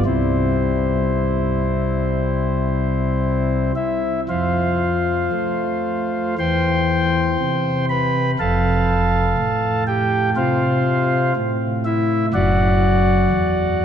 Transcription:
0.05 C2 C3 G3 C4 E4 C5
3.76 E4 E5
4.29 F2 F3 F4 C5 F5
5.32 A3
6.38 E2 E3 C5 G5 C6
7.39 C3
7.90 B4 B5
8.39 F1 F2 A4 F5 A5
9.38 A2
9.87 G4 G5
10.36 C3 F4 C5 F5
11.36 A2
11.85 E4 E5
12.33 F#1 F#2 F#4 D5 F#5
13.31 E2

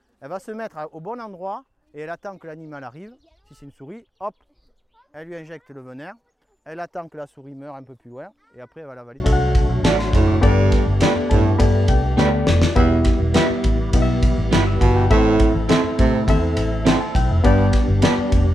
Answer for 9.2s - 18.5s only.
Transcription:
Already playing: F#3 A3 D4 F#4
9.24 C2 D4 F#4 A4 E5, kick, ride
9.33 F#5
9.55 kick, ride
9.69 B1
9.83 A1 D4 F#4 A4 D5 A5, snare, ride
9.99 C6, snare
10.13 F#1 A2, kick, ride
10.28 D6
10.41 G1 G2 B3 G4 A4 D5, kick, ride
10.72 kick, snare, ride
10.86 G1
11.00 A3 D4 G4 A4 B4 D5, snare, ride
11.06 B3
11.16 muted fingered electric bass stroke
11.30 G2 A2 A5, kick, ride
11.58 G2 B3 G4 A4 D5 B5, kick, ride
11.88 C2 G5, kick, ride
12.17 D2 A3 B3 D4 G4 A4 B4 C#5 G5, snare
12.25 D5
12.47 F1 D5, snare
12.62 snare
12.76 E1 E2 G3 B3 E4 G4 E5, kick, ride
13.05 kick, snare, ride
13.20 E1
13.34 B3 E4 G4 B4 E5, snare, ride
13.50 muted fingered electric bass stroke
13.64 A1, kick, ride
13.93 B1 B3 E4 G4 D#5, kick, ride
14.02 E5
14.23 kick, ride
14.38 A1
14.51 G1 B3 E4 G4 B4, snare, ride
14.67 E6
14.81 G1 B2 B5, kick, ride
14.96 G5
15.10 A1 A2 A3 B3 C4 E4 A4 E5, kick, ride
15.17 C4
15.40 kick, ride
15.54 A1
15.68 C4 E4 A4 C5 E5, snare, ride
15.83 muted fingered electric bass stroke
15.99 A2 C3, kick, ride
16.28 E2 C4 E4 A4 E5, kick, ride
16.57 A1 E5, ride
16.85 C4 E4 A4 C5 G5, snare, ride
17.00 A5
17.15 B1 G5, kick, ride
17.30 F1 E5
17.44 G1 G2 G3 B3 D4 G4 D5, kick, ride
17.73 kick, snare, ride
17.88 G1
18.02 B3 D4 G4 B4 D5, snare, ride
18.18 muted fingered electric bass stroke
18.32 F1, kick, ride

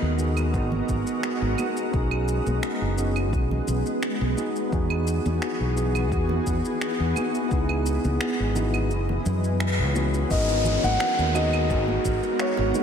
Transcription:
Already playing: G#3 B3 D#4 F#4 A#4 D#5
0.02 D#2
0.18 B3 D#4 F#4 G#4, shaker
0.37 claves, shaker
0.54 G#1, kick, shaker
0.72 high conga, low conga
0.89 G#1, kick, low conga, shaker
1.07 shaker
1.23 finger snap, shaker
1.42 G#1
1.58 B3 D#4 F#4 G#4, high conga, claves, shaker
1.77 shaker
1.91 B1 G#3 B3 C#4 D#4 F#4, kick, shaker
1.96 G#4
2.11 claves
2.28 shaker
2.46 B1, high conga, shaker
2.63 finger snap, shaker
2.81 F#1
2.97 C#4 D#4 F#4 G#4, shaker
3.16 claves, shaker
3.33 B1, kick, shaker
3.51 high conga, low conga
3.67 B1, low conga, shaker
3.86 shaker
4.03 finger snap, shaker
4.21 B1
4.36 E3 B3 D#4 F#4 G#4, high conga, shaker
4.56 shaker
4.70 E2 B3 D#4 F#4, kick, shaker
4.74 G#4
4.90 claves
5.07 shaker
5.26 E2, high conga, shaker
5.42 finger snap, shaker
5.60 B1
5.76 B3 D#4 F#4 G#4, shaker
5.95 claves, shaker
6.12 E2, kick, shaker
6.29 high conga, low conga
6.47 E2, kick, low conga, shaker
6.65 shaker
6.81 finger snap, shaker
7.00 E2
7.15 B3 D#4 F#4 G#4, high conga, claves, shaker
7.35 shaker
7.49 C#2 C#3 E3 G#3 B3 D#4 E4 D#5, kick, shaker
7.54 G#4
7.69 claves
7.86 shaker
8.04 C#2, high conga, shaker
8.21 finger snap, shaker
8.40 G#1
8.55 B3 D#4 E4 F#4, low conga, shaker
8.74 claves, shaker
8.91 F#1 F#3 C#4 G#4 B4, shaker
9.09 high conga, low conga
9.26 F#2, low conga, shaker
9.44 shaker
9.60 finger snap, shaker
9.79 C#2
9.94 B3 C#4 E4 F#4, high conga, shaker
10.14 shaker
10.28 G#1 G#3 B3 D#4 F#4 A#4 D#5, kick, downlifter, shaker
10.33 A#4
10.49 shaker
10.65 high bongo, low conga, shaker
10.83 G#1 F#5, high conga, low conga, shaker
11.00 finger snap, shaker
11.19 D#2, shaker
11.34 B3 D#4 F#4 G#4 D#5, high bongo, claves, shaker
11.53 claves, shaker
11.70 G#1, kick, shaker
11.88 high bongo, high conga
12.05 G#1, kick, low conga, shaker
12.23 shaker
12.39 C#5, finger snap, shaker
12.57 G#1, high bongo
12.74 B3 D#4 F#4 G#4, high conga, shaker

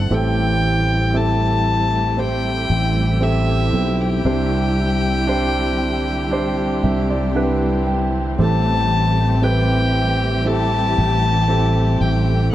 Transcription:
Already playing: C4 E4 A4 C5 F#5
0.10 A1 A2 E3 G3 A3 C4 E4 G4 A4 G5
1.14 C4 E4 G4 A4 A5
2.17 C4 E4 G4 C5 G5
2.70 A1
3.21 C4 E4 G4 A4 E5
3.73 B1
4.00 G5
4.25 C2 C3 D3 G3 C4 D4 E4 G4 C5
5.27 D4 E4 G4 C5
6.31 D4 E4 G4 C5
6.83 C2 E5
7.10 D5
7.35 D4 E4 G4 B4 F#5
7.87 G5
8.38 A1 A2 E3 A3 C4 E4 G4 A4 A5
9.42 C4 E4 G4 B4 G5
10.45 C4 E4 G4 A4 A5
10.98 A1
11.48 C4 E4 G4 A4
12.00 A1 G5

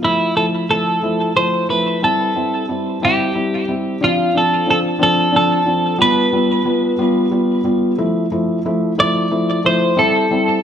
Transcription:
0.02 F3 A3 E4
0.36 F3 A3 E4 A4
0.69 F3 A3 E4 A4
1.03 F3 A3 E4
1.36 F3 A3 E4 C5
1.69 F3 A3 E4 B4
2.02 G3 C4 E4 A4
2.35 G3 C4 E4
2.69 G3 C4 E4
3.02 G3 C4 E4 G4
3.35 G3 C4 E4
3.68 G3 C4 E4
4.01 F3 C4 D4 F4
4.34 F3 C4 D4 A4
4.66 F3 C4 D4
4.71 A4
4.99 F3 C4 D4
5.03 A4
5.32 F3 C4 D4
5.36 A4
5.65 F3 C4 D4
5.98 G3 B3 F4 B4
6.32 G3 B3 F4
6.65 G3 B3 F4
6.98 G3 B3 F4
7.31 G3 B3 F4
7.64 G3 B3 F4
7.98 F3 A3 E4
8.32 F3 A3 E4
8.65 F3 A3 E4
8.98 F3 A3 E4 D5
9.31 F3 A3 E4
9.64 F3 A3 E4 C5
9.97 G3 C4 E4 A4
10.30 G3 C4 E4

